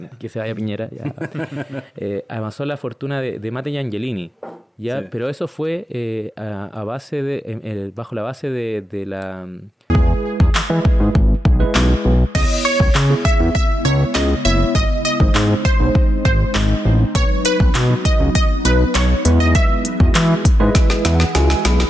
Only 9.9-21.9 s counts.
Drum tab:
CC |----------------|x---------------|----------------|----------------|
HH |----------------|----------------|----------------|x-x-x-x-x-x-x-x-|
CP |----x-------x---|----x-------x---|----x-------x---|----x-------x---|
SD |----------------|----------------|----------------|----------------|
BD |o--o--o-o-o-----|o--o--o-o-------|o--o--o-o-o-----|o--o--o-o-------|

CC |----------------|
HH |x-x-x-x-x-x-x-x-|
CP |----x-----------|
SD |--------oooooooo|
BD |o--o--o-o-------|